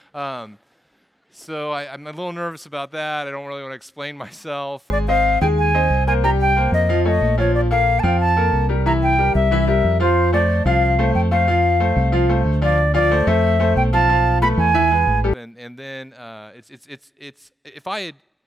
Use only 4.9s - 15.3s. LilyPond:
<<
  \new Staff \with { instrumentName = "Flute" } { \time 4/4 \key f \major \tempo 4 = 184 d''8 f''4 g''8 aes''4. aes''8 | bes''8 g''4 ees''4 ees''4 cis''8 | d''8 f''8.~ f''32 a''32 g''8 a''4. r8 | bes''8 g''4 e''4 e''4 c''8~ |
c''8 d''4 f''4. g''8 f''8~ | f''2. r8 d''8~ | d''8 d''4 e''4. g''8 a''8~ | a''4 b''8 aes''2 r8 | }
  \new Staff \with { instrumentName = "Upright piano" } { \time 4/4 \key f \major <aes aes' aes''>8 <c' c'' ees''>4 <aes aes' aes''>4 <c' c'' ees''>4 <bes bes' c''>8 | <g g' g''>4 <bes bes' c''>4 <f f' f''>8 <a a' cis''>4 <f f' f''>8~ | <f f' f''>8 <bes a' bes'>4 <f f' f''>4 <bes a' bes'>4 <g g' bes'>8 | <e e' e''>4 <g g' bes'>4 <e e' e''>8 <g g' bes'>4 <f f' f''>8~ |
<f f' f''>8 <a a' c''>4 <f f' f''>4 <a a' c''>4 <a a' c''>8 | <f f' f''>4 <a a' c''>4 <f f' f''>8 <a a' c''>4 <f f' f''>8 | r8 <f f' f''>8 <a a' c''>8 <a a' c''>4 <a a' c''>4 <f f' f''>8 | <f f' f''>4 <a a' b'>4 <e e' e''>8 <gis gis' b'>4 <g g' a'>8 | }
  \new Staff \with { instrumentName = "Fingered electric bass" } { \clef bass \time 4/4 \key f \major aes,,4. ees,4. c,4~ | c,4. f,4. bes,,4~ | bes,,4. f,4. c,4~ | c,4. c,4. f,4~ |
f,4. c,4. f,4~ | f,4. c,4. d,4~ | d,4. f,4. b,,4~ | b,,4. e,4. a,,4 | }
>>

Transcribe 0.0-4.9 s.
Um, so I, am a little nervous about that. I don't really want to explain myself.